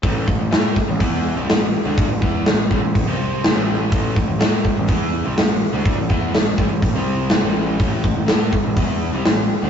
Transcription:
0.03 picked electric bass A1, overdriven electric guitar A2 E3 A3, kick, open hi-hat
0.27 picked electric bass A1, overdriven electric guitar A2 E3, kick
0.39 picked electric bass A1, overdriven electric guitar A2 E3
0.51 picked electric bass A2, overdriven electric guitar A3 E4 A4, snare, open hi-hat
0.76 muted overdriven electric guitar stroke, muted picked electric bass stroke, kick, snare
0.89 picked electric bass A1, overdriven electric guitar A2 E3
1.00 picked electric bass E2, overdriven electric guitar E3 B3 E4, kick, open hi-hat
1.14 snare
1.36 picked electric bass C2, overdriven electric guitar C3 G3
1.47 picked electric bass A1, overdriven electric guitar A2 E3, snare, open hi-hat
1.85 picked electric bass D2, overdriven electric guitar D3 A3 D4
1.98 kick, open hi-hat
2.10 picked electric bass A1, overdriven electric guitar A2 E3
2.21 picked electric bass E2, overdriven electric guitar E3 B3 E4, kick
2.46 picked electric bass A1, overdriven electric guitar A2 E3, snare, open hi-hat
2.71 picked electric bass A1, overdriven electric guitar A2 E3, kick
2.82 picked electric bass A1, overdriven electric guitar A2 E3
2.94 picked electric bass A1, overdriven electric guitar A2 E3, kick, open hi-hat
3.07 picked electric bass C2, overdriven electric guitar C3 G3 C4
3.44 snare, open hi-hat
3.56 picked electric bass A1, overdriven electric guitar A2 E3 A3
3.92 picked electric bass A1, overdriven electric guitar A2 E3 A3, kick, open hi-hat
4.15 picked electric bass A1, overdriven electric guitar A2 E3, kick
4.28 picked electric bass A1, overdriven electric guitar A2 E3
4.40 picked electric bass A2, overdriven electric guitar A3 E4 A4, snare, open hi-hat
4.64 muted overdriven electric guitar stroke, muted picked electric bass stroke, kick
4.77 picked electric bass A1, overdriven electric guitar A2 E3
4.87 picked electric bass E2, overdriven electric guitar E3 B3 E4, kick, open hi-hat
5.25 picked electric bass C2, overdriven electric guitar C3 G3
5.37 picked electric bass A1, overdriven electric guitar A2 E3, snare, open hi-hat
5.73 picked electric bass D2, overdriven electric guitar D3 A3 D4
5.85 kick, open hi-hat
5.97 picked electric bass A1, overdriven electric guitar A2 E3
6.09 picked electric bass E2, overdriven electric guitar E3 B3 E4, kick
6.34 picked electric bass A1, overdriven electric guitar A2 E3, snare, open hi-hat
6.57 picked electric bass A1, overdriven electric guitar A2 E3, kick
6.70 picked electric bass A1, overdriven electric guitar A2 E3
6.82 picked electric bass A1, overdriven electric guitar A2 E3, kick, open hi-hat
6.94 picked electric bass C2, overdriven electric guitar C3 G3 C4
7.30 snare, open hi-hat
7.43 picked electric bass A1, overdriven electric guitar A2 E3 A3
7.80 picked electric bass A1, overdriven electric guitar A2 E3 A3, kick, open hi-hat
8.03 picked electric bass A1, overdriven electric guitar A2 E3, kick
8.15 picked electric bass A1, overdriven electric guitar A2 E3
8.26 picked electric bass A2, overdriven electric guitar A3 E4 A4, snare, open hi-hat
8.53 muted overdriven electric guitar stroke, muted picked electric bass stroke, kick
8.64 picked electric bass A1, overdriven electric guitar A2 E3
8.76 picked electric bass E2, overdriven electric guitar E3 B3 E4, kick, open hi-hat
9.13 picked electric bass C2, overdriven electric guitar C3 G3
9.25 picked electric bass A1, overdriven electric guitar A2 E3, snare, open hi-hat
9.62 picked electric bass D2, overdriven electric guitar D3 A3 D4

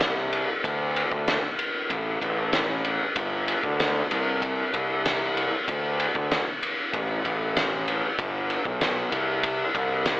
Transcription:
Already playing: picked electric bass C2
0.00 snare, ride
0.33 ride
0.64 picked electric bass D2, kick, ride
0.96 ride
1.11 picked electric bass D2, kick
1.28 snare, ride
1.59 ride
1.90 picked electric bass A1, kick, ride
2.21 picked electric bass A1, kick, ride
2.53 snare, ride
2.85 ride
3.16 picked electric bass G1, kick, ride
3.48 ride
3.63 picked electric bass D2, kick
3.80 snare, ride
4.11 picked electric bass C2, ride
4.42 kick, ride
4.74 picked electric bass C2, kick, ride
5.06 snare, ride
5.37 ride
5.68 picked electric bass D2, kick, ride
6.00 ride
6.15 picked electric bass D2, kick
6.31 snare, ride
6.63 ride
6.93 picked electric bass A1, kick, ride
7.25 picked electric bass A1, kick, ride
7.57 snare, ride
7.88 ride
8.19 picked electric bass G1, kick, ride
8.50 ride
8.65 picked electric bass B1, kick
8.81 snare, ride
9.12 picked electric bass C2, ride
9.43 kick, ride
9.74 picked electric bass C2, kick, ride
10.06 snare, ride

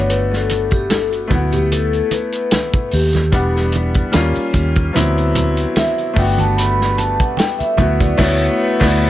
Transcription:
Already playing: fingered electric bass G1, grand piano A3 B3 D4 F#4, vibraphone C#5
0.09 vibraphone B4, closed hi-hat
0.32 vibraphone A4, snare
0.50 closed hi-hat, muted conga
0.71 vibraphone G4, kick, closed hi-hat
0.90 vibraphone A4, snare, closed hi-hat, high conga
1.11 vibraphone F#4, closed hi-hat
1.28 fingered electric bass D2, grand piano A3 B3 E4, kick, closed hi-hat, low conga
1.34 grand piano F#5
1.52 vibraphone G4, closed hi-hat, low conga
1.72 vibraphone A4, closed hi-hat, muted conga
1.93 closed hi-hat
2.11 vibraphone B4, closed hi-hat, muted conga
2.32 closed hi-hat
2.51 snare, closed hi-hat, high conga
2.73 kick, closed hi-hat
2.91 fingered electric bass D#2, vibraphone G4, open hi-hat
3.13 snare, closed hi-hat, high conga
3.32 fingered electric bass E1, french horn section E3 D4 E4 G4, grand piano G3 B3 D4 F#5, kick, closed hi-hat
3.56 snare
3.72 closed hi-hat, muted conga
3.94 kick, closed hi-hat
4.12 fingered electric bass D#2, french horn section D#3 C#4 F4, grand piano G3 A#3 C#4 F4, snare, closed hi-hat, high conga
4.35 muted fingered electric bass stroke, closed hi-hat
4.54 fingered electric bass D#2, kick, closed hi-hat
4.76 kick, closed hi-hat
4.93 fingered electric bass D2, french horn section C3 D3 E4 F#4 B4, grand piano F#3 B3 C4 E4, closed hi-hat, muted conga, low conga
5.18 closed hi-hat
5.35 closed hi-hat, muted conga, low conga
5.57 closed hi-hat
5.76 vibraphone E5, snare, closed hi-hat, high conga
5.98 closed hi-hat
6.14 fingered electric bass G1, french horn section G3 A4 B4, grand piano A3 B3 D4, kick, open hi-hat
6.18 grand piano F#4, vibraphone G5
6.38 vibraphone A5, closed hi-hat, high conga
6.57 vibraphone B5, closed hi-hat
6.81 snare
6.98 vibraphone A5, closed hi-hat, muted conga
7.20 vibraphone F#5, kick, closed hi-hat
7.37 vibraphone G5, snare, closed hi-hat, high conga
7.59 vibraphone E5, muted fingered electric bass stroke, closed hi-hat
7.77 fingered electric bass D2, french horn section D3 B3 E4 F#4, grand piano A3 B3 E4 F#4, kick, closed hi-hat, low conga
8.00 vibraphone D5, kick, closed hi-hat, low conga
8.18 fingered electric bass D2, grand piano A3 B3 E4 F#4, vibraphone C#5, kick, snare, crash
8.59 vibraphone B4
8.80 fingered electric bass D2, grand piano A3 B3 E4 F#4, vibraphone D5, kick, snare, crash
8.99 french horn section A3 C#4 G4, vibraphone C#5

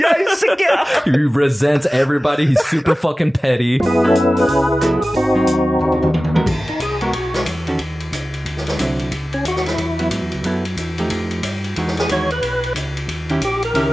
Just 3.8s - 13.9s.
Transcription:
3.82 tonewheel organ F#2 B3 E4 G#4, kick, open hi-hat
4.04 hollow-body jazz guitar F#3 B3 E4 A4, tonewheel organ C#4 E4 A4
4.15 closed hi-hat
4.37 tonewheel organ E4 G#4 B4, open hi-hat
4.48 tonewheel organ C#2, kick, open hi-hat
4.72 tonewheel organ B4
4.81 hollow-body jazz guitar F#3 B3 E4 A4, tonewheel organ G#4, cross-stick, closed hi-hat
5.02 tonewheel organ A1 G#4, open hi-hat
5.14 tonewheel organ G#1 C4 D#4 F#4, kick, open hi-hat
5.35 hollow-body jazz guitar F#3 C4 D#4
5.46 tonewheel organ D#2, closed hi-hat
5.80 tonewheel organ D#2, floor tom
5.92 floor tom
6.03 floor tom
6.14 high tom
6.24 high tom
6.34 hollow-body jazz guitar G#3 B3 F#4 A#4, high tom
6.46 tonewheel organ G#1, kick, crash
6.67 tonewheel organ G#1 D#4, ride
6.80 tonewheel organ C2 G#4, kick, hi-hat pedal, ride
7.01 hollow-body jazz guitar G#3 B3 F#4 A#4, tonewheel organ F#4, ride
7.13 tonewheel organ B1, kick, ride
7.34 snare, ride
7.46 tonewheel organ E2, kick, hi-hat pedal, ride
7.67 hollow-body jazz guitar D#3 C#4 F#4 A4, ride
7.79 tonewheel organ D#2, kick, ride
8.00 ride
8.12 tonewheel organ C#2, kick, hi-hat pedal, ride
8.34 ride
8.45 tonewheel organ D2, kick, ride
8.57 snare
8.67 snare, ride
8.79 tonewheel organ C2, hollow-body jazz guitar D3 F#3 C4 E4, kick, hi-hat pedal, ride
8.99 ride
9.12 tonewheel organ C#2, kick, ride
9.33 tonewheel organ C#4, ride
9.45 tonewheel organ D#2 F#4, kick, hi-hat pedal, ride
9.56 snare
9.66 tonewheel organ E4, snare, ride
9.78 tonewheel organ E2, kick, ride
9.99 hollow-body jazz guitar F#3 B3 E4, ride
10.11 tonewheel organ G#2, kick, hi-hat pedal, ride
10.22 tonewheel organ E2
10.32 tonewheel organ C#2, ride
10.44 tonewheel organ F#2, hollow-body jazz guitar F#3 B3 E4 A4, kick, ride
10.65 ride
10.77 tonewheel organ E2, kick, hi-hat pedal, ride
10.98 hollow-body jazz guitar F3 A3 D#4 G4, ride
11.10 tonewheel organ F2, kick, ride
11.31 ride
11.43 tonewheel organ G2, kick, hi-hat pedal, ride
11.64 ride
11.76 tonewheel organ E2, hollow-body jazz guitar E3 G#3 D#4 F#4, kick, ride
11.87 snare
11.97 tonewheel organ G#4, snare, ride
12.09 tonewheel organ D#2 C#5, hollow-body jazz guitar E3 G#3 D#4 F#4, kick, hi-hat pedal, ride
12.30 tonewheel organ B4, ride
12.42 tonewheel organ B1, kick, ride
12.64 ride
12.75 tonewheel organ C#2, kick, hi-hat pedal, ride
12.97 ride
13.08 tonewheel organ D#2, kick, ride
13.29 hollow-body jazz guitar D#3 C#4 E4 G4, ride
13.41 tonewheel organ A#1 G4, kick, hi-hat pedal, ride
13.62 tonewheel organ A#4, ride
13.74 tonewheel organ C#2, hollow-body jazz guitar D#3 C#4 E4 G4, kick, ride

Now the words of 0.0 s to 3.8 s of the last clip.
yeah, he's yeah. he resents everybody. He's super fucking petty.